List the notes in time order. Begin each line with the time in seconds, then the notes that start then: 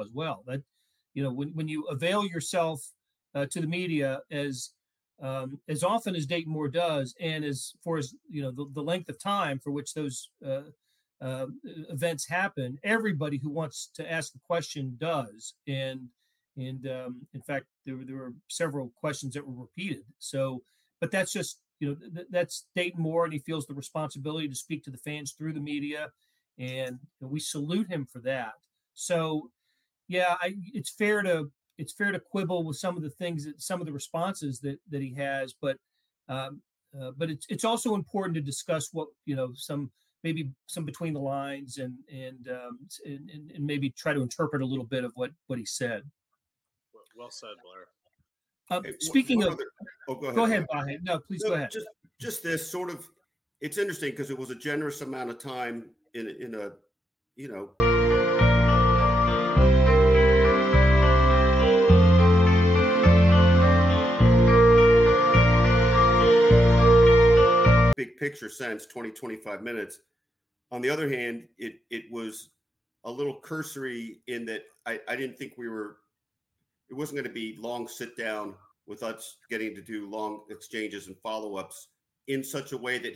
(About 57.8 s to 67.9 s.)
Already playing: A#1 A#2 D3 F3 A#3 D4 F4 A#4
57.82 A#4
58.10 D4 C5
58.39 A#1 A#4 D5
58.68 D4 C5
58.98 A#3 D5
59.28 F3
59.56 C2 C3 G3 C4 E4 C5
59.86 C4 A#4
60.15 E4
60.44 D4 C5
60.73 C2 E4 D5
61.03 D4 C5
61.30 C4
61.60 G3 A#4
61.89 F2 D3 F3 A3 C4 F4
62.19 C4 A4
62.47 A4
62.75 D4 C5
63.03 F2 A4 D5
63.32 D4 C5
63.62 C4 D5
63.90 F3
64.19 A#1 A#2 F3 A#3 F4 A#4 C5
64.48 A#3 A#4
64.78 A#4
65.06 D4
65.34 A#1 A#4 D5
65.64 D4 C5
65.92 A#3
66.20 F3 A#4
66.49 A#1 A#2 D5
66.78 A#3 A#4
67.07 A#4
67.37 D4
67.65 A#1 A#4 D5